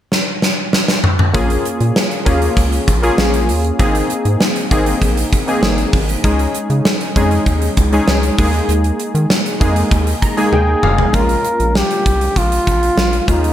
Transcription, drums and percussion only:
0.12 snare
0.42 snare
0.73 snare
0.88 snare
1.04 mid tom
1.19 mid tom
1.34 kick, closed hi-hat
1.50 closed hi-hat
1.65 closed hi-hat
1.80 closed hi-hat
1.96 snare
2.11 closed hi-hat
2.26 kick, closed hi-hat
2.42 closed hi-hat
2.57 kick, closed hi-hat
2.72 closed hi-hat
2.88 kick, closed hi-hat
3.03 closed hi-hat
3.18 snare
3.34 closed hi-hat
3.49 open hi-hat
3.64 closed hi-hat
3.79 kick, closed hi-hat
3.95 closed hi-hat
4.10 closed hi-hat
4.25 closed hi-hat
4.41 snare
4.56 closed hi-hat
4.71 kick, closed hi-hat
4.86 closed hi-hat
5.02 kick, closed hi-hat
5.17 closed hi-hat
5.32 kick, closed hi-hat
5.48 closed hi-hat
5.63 snare
5.78 closed hi-hat
5.93 kick, open hi-hat
6.09 closed hi-hat
6.24 kick, closed hi-hat
6.39 closed hi-hat
6.54 closed hi-hat
6.70 closed hi-hat
6.85 snare
7.01 closed hi-hat
7.16 kick, closed hi-hat
7.31 closed hi-hat
7.46 kick, closed hi-hat
7.62 closed hi-hat
7.77 kick, closed hi-hat
7.93 closed hi-hat
8.08 snare
8.23 closed hi-hat
8.38 kick, open hi-hat
8.54 closed hi-hat
8.69 closed hi-hat
8.84 closed hi-hat
9.00 closed hi-hat
9.15 closed hi-hat
9.30 snare
9.46 closed hi-hat
9.61 kick, closed hi-hat
9.76 closed hi-hat
9.91 kick, closed hi-hat
10.07 closed hi-hat
10.22 kick, closed hi-hat
10.37 closed hi-hat
10.53 high tom
10.83 mid tom
10.98 floor tom
11.14 kick, closed hi-hat
11.29 closed hi-hat
11.44 closed hi-hat
11.60 closed hi-hat
11.75 snare
11.91 closed hi-hat
12.06 kick, closed hi-hat
12.21 closed hi-hat
12.36 kick, closed hi-hat
12.52 closed hi-hat
12.67 kick, closed hi-hat
12.83 closed hi-hat
12.98 snare
13.13 closed hi-hat
13.28 kick, closed hi-hat
13.44 closed hi-hat

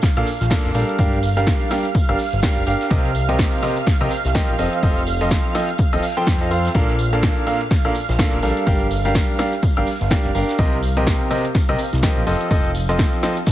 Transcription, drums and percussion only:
0.02 kick, snare, closed hi-hat, tambourine, shaker
0.17 closed hi-hat, high woodblock, shaker
0.27 open hi-hat, tambourine
0.41 snare, closed hi-hat, shaker
0.50 kick, snare, closed hi-hat, tambourine, shaker
0.65 closed hi-hat, shaker
0.74 open hi-hat, tambourine
0.89 closed hi-hat, shaker
0.98 kick, closed hi-hat, tambourine, shaker
1.13 closed hi-hat, shaker
1.23 open hi-hat, tambourine
1.37 snare, closed hi-hat, shaker
1.46 kick, snare, closed hi-hat, tambourine, shaker
1.61 closed hi-hat, shaker
1.71 snare, open hi-hat, tambourine, high woodblock
1.85 closed hi-hat, shaker
1.95 kick, closed hi-hat, tambourine, shaker
2.09 closed hi-hat, high woodblock, shaker
2.19 open hi-hat
2.33 closed hi-hat, shaker
2.43 kick, snare, closed hi-hat, tambourine, shaker
2.57 closed hi-hat, shaker
2.67 open hi-hat, tambourine
2.80 snare, closed hi-hat, shaker
2.91 kick, closed hi-hat, tambourine, shaker
3.05 closed hi-hat, shaker
3.14 open hi-hat, tambourine
3.29 closed hi-hat, shaker
3.39 kick, snare, closed hi-hat, tambourine, shaker
3.53 closed hi-hat, shaker
3.62 open hi-hat, tambourine, high woodblock
3.77 closed hi-hat, shaker
3.87 kick, snare, closed hi-hat, tambourine, shaker
4.01 closed hi-hat, high woodblock, shaker
4.11 open hi-hat, tambourine
4.25 snare, closed hi-hat, shaker
4.35 kick, snare, closed hi-hat, tambourine, shaker
4.49 closed hi-hat, shaker
4.59 open hi-hat, tambourine
4.73 closed hi-hat, shaker
4.83 kick, closed hi-hat, tambourine, shaker
4.97 closed hi-hat, shaker
5.07 open hi-hat, tambourine
5.21 snare, closed hi-hat, shaker
5.30 kick, snare, closed hi-hat, tambourine, shaker
5.45 closed hi-hat, shaker
5.54 snare, open hi-hat, tambourine, high woodblock
5.69 closed hi-hat, shaker
5.78 kick, closed hi-hat, tambourine, shaker
5.93 closed hi-hat, high woodblock, shaker
6.03 open hi-hat
6.17 closed hi-hat, shaker
6.27 kick, snare, closed hi-hat, tambourine, shaker
6.41 closed hi-hat, shaker
6.51 open hi-hat, tambourine
6.65 snare, closed hi-hat, shaker
6.75 kick, closed hi-hat, tambourine, shaker
6.89 closed hi-hat, shaker
6.98 open hi-hat, tambourine
7.13 closed hi-hat, shaker
7.23 kick, snare, closed hi-hat, tambourine, shaker
7.37 closed hi-hat, shaker
7.47 open hi-hat, tambourine, high woodblock
7.60 closed hi-hat, shaker
7.71 kick, snare, closed hi-hat, tambourine, shaker
7.85 closed hi-hat, high woodblock, shaker
7.95 open hi-hat, tambourine
8.09 snare, closed hi-hat, shaker
8.19 kick, snare, closed hi-hat, tambourine, shaker
8.33 closed hi-hat, shaker
8.42 open hi-hat, tambourine
8.57 closed hi-hat, shaker
8.67 kick, closed hi-hat, tambourine, shaker
8.81 closed hi-hat, shaker
8.91 open hi-hat, tambourine
9.05 snare, closed hi-hat, shaker
9.15 kick, snare, closed hi-hat, tambourine, shaker
9.29 closed hi-hat, shaker
9.39 snare, open hi-hat, tambourine, high woodblock
9.52 closed hi-hat, shaker
9.63 kick, closed hi-hat, tambourine, shaker
9.77 closed hi-hat, high woodblock, shaker
9.87 open hi-hat
10.01 closed hi-hat, shaker
10.11 kick, snare, closed hi-hat, tambourine, shaker
10.25 closed hi-hat, shaker
10.35 open hi-hat, tambourine
10.49 snare, closed hi-hat, shaker
10.58 kick, closed hi-hat, tambourine, shaker
10.73 closed hi-hat, shaker
10.82 open hi-hat, tambourine
10.97 closed hi-hat, shaker
11.06 kick, snare, closed hi-hat, tambourine, shaker
11.21 closed hi-hat, shaker
11.31 open hi-hat, tambourine, high woodblock
11.45 closed hi-hat, shaker
11.55 kick, snare, closed hi-hat, tambourine, shaker
11.69 closed hi-hat, high woodblock, shaker
11.78 open hi-hat, tambourine
11.93 snare, closed hi-hat, shaker
12.03 kick, snare, closed hi-hat, tambourine, shaker
12.17 closed hi-hat, shaker
12.27 open hi-hat, tambourine
12.41 closed hi-hat, shaker
12.51 kick, closed hi-hat, tambourine, shaker
12.65 closed hi-hat, shaker
12.75 open hi-hat, tambourine
12.89 snare, closed hi-hat, shaker
12.99 kick, snare, closed hi-hat, tambourine, shaker
13.13 closed hi-hat, shaker
13.23 snare, open hi-hat, tambourine, high woodblock
13.37 closed hi-hat, shaker
13.46 kick, snare, closed hi-hat, tambourine, shaker

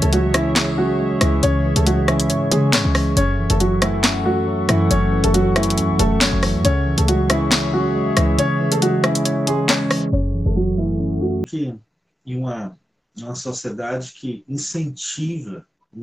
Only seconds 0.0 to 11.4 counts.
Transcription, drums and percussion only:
0.02 closed hi-hat
0.13 closed hi-hat
0.34 cross-stick, closed hi-hat
0.56 snare, clap, closed hi-hat
1.21 cross-stick, closed hi-hat
1.43 closed hi-hat
1.76 closed hi-hat
1.87 closed hi-hat
2.08 cross-stick, closed hi-hat
2.20 closed hi-hat
2.30 closed hi-hat
2.52 closed hi-hat
2.73 snare, clap
2.95 cross-stick, open hi-hat
3.17 closed hi-hat
3.50 closed hi-hat
3.60 closed hi-hat
3.82 cross-stick, closed hi-hat
4.04 snare, clap, closed hi-hat
4.69 cross-stick, closed hi-hat
4.91 closed hi-hat
5.24 closed hi-hat
5.34 closed hi-hat
5.56 cross-stick, closed hi-hat
5.63 closed hi-hat
5.70 closed hi-hat
5.78 closed hi-hat
5.99 closed hi-hat
6.21 snare, clap
6.43 cross-stick, open hi-hat
6.65 closed hi-hat
6.98 closed hi-hat
7.08 closed hi-hat
7.30 cross-stick, closed hi-hat
7.52 snare, clap, closed hi-hat
8.17 cross-stick, closed hi-hat
8.39 closed hi-hat
8.72 closed hi-hat
8.82 closed hi-hat
9.04 cross-stick, closed hi-hat
9.15 closed hi-hat
9.25 closed hi-hat
9.47 closed hi-hat
9.69 snare, clap
9.91 cross-stick, open hi-hat

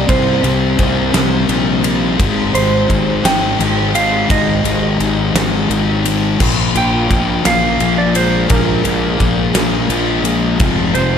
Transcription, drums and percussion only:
0.09 kick, ride
0.44 ride
0.79 kick, ride
1.14 snare, ride
1.49 ride
1.84 ride
2.20 kick, ride
2.55 ride
2.90 kick, ride
3.25 snare, ride
3.60 ride
3.95 ride
4.30 kick, ride
4.65 ride
5.00 ride
5.36 snare, ride
5.71 ride
6.05 ride
6.40 kick, crash
6.75 ride
7.11 kick, ride
7.45 snare, ride
7.80 ride
8.15 ride
8.50 kick, ride
8.85 ride
9.20 kick, ride
9.55 snare, ride
9.90 ride
10.25 ride
10.60 kick, ride
10.95 ride

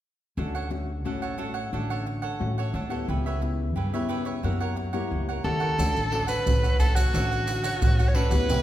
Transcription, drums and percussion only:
5.79 pandeiro, maracas, surdo
5.96 pandeiro, maracas
6.12 pandeiro
6.28 pandeiro, maracas
6.47 pandeiro, maracas, surdo
6.64 pandeiro, maracas
6.80 pandeiro, maracas, surdo
6.96 pandeiro, maracas
7.15 pandeiro, maracas, surdo
7.32 pandeiro, maracas
7.48 pandeiro, maracas
7.64 pandeiro, maracas
7.82 pandeiro, maracas, surdo
7.99 pandeiro, maracas
8.15 pandeiro
8.31 pandeiro, maracas
8.49 pandeiro, maracas, surdo

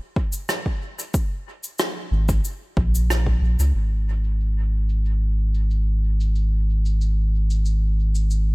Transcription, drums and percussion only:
0.16 kick
0.32 cabasa
0.49 cross-stick, cabasa
0.66 kick
0.99 cabasa
1.14 kick, cabasa
1.63 cabasa
1.79 cross-stick, cabasa
2.29 kick, cabasa
2.45 cabasa
2.77 kick
2.95 cabasa
3.10 cross-stick, cabasa
3.26 kick
3.59 cabasa
3.75 cabasa
4.24 cabasa
4.40 cabasa
4.89 cabasa
5.05 cabasa
5.54 cabasa
5.70 cabasa
6.20 cabasa
6.35 cabasa
6.85 cabasa
7.01 cabasa
7.50 cabasa
7.65 cabasa
8.15 cabasa
8.31 cabasa

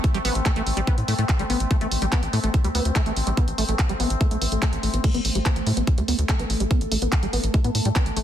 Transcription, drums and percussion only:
0.04 kick, closed hi-hat
0.14 closed hi-hat
0.25 open hi-hat
0.35 closed hi-hat
0.46 kick, clap, closed hi-hat
0.56 closed hi-hat
0.67 open hi-hat
0.77 closed hi-hat
0.87 kick, closed hi-hat
0.98 closed hi-hat
1.08 open hi-hat
1.19 closed hi-hat
1.29 kick, clap, closed hi-hat
1.39 closed hi-hat
1.50 open hi-hat
1.60 closed hi-hat
1.71 kick, closed hi-hat
1.81 closed hi-hat
1.92 open hi-hat
2.02 closed hi-hat
2.12 kick, clap, closed hi-hat
2.23 closed hi-hat
2.33 open hi-hat
2.44 closed hi-hat
2.54 kick, closed hi-hat
2.64 closed hi-hat
2.75 open hi-hat
2.85 closed hi-hat
2.96 kick, clap, closed hi-hat
3.06 closed hi-hat
3.17 open hi-hat
3.27 closed hi-hat
3.37 kick, closed hi-hat
3.48 closed hi-hat
3.58 open hi-hat
3.69 closed hi-hat
3.79 kick, clap, closed hi-hat
3.89 closed hi-hat
4.00 open hi-hat
4.10 closed hi-hat
4.21 kick, closed hi-hat
4.31 closed hi-hat
4.42 open hi-hat
4.52 closed hi-hat
4.62 kick, clap, closed hi-hat
4.73 closed hi-hat
4.83 open hi-hat
4.94 closed hi-hat
5.04 kick, closed hi-hat, crash
5.14 closed hi-hat
5.25 open hi-hat
5.35 closed hi-hat
5.46 kick, clap, closed hi-hat
5.56 closed hi-hat
5.67 open hi-hat
5.77 closed hi-hat
5.87 kick, closed hi-hat
5.98 closed hi-hat
6.08 open hi-hat
6.19 closed hi-hat
6.29 kick, clap, closed hi-hat
6.39 closed hi-hat
6.50 open hi-hat
6.60 closed hi-hat
6.71 kick, closed hi-hat
6.81 closed hi-hat
6.92 open hi-hat
7.02 closed hi-hat
7.12 kick, clap, closed hi-hat
7.23 closed hi-hat
7.33 open hi-hat
7.44 closed hi-hat
7.54 kick, closed hi-hat
7.64 closed hi-hat
7.75 open hi-hat
7.85 closed hi-hat
7.96 kick, clap, closed hi-hat
8.06 closed hi-hat
8.17 open hi-hat

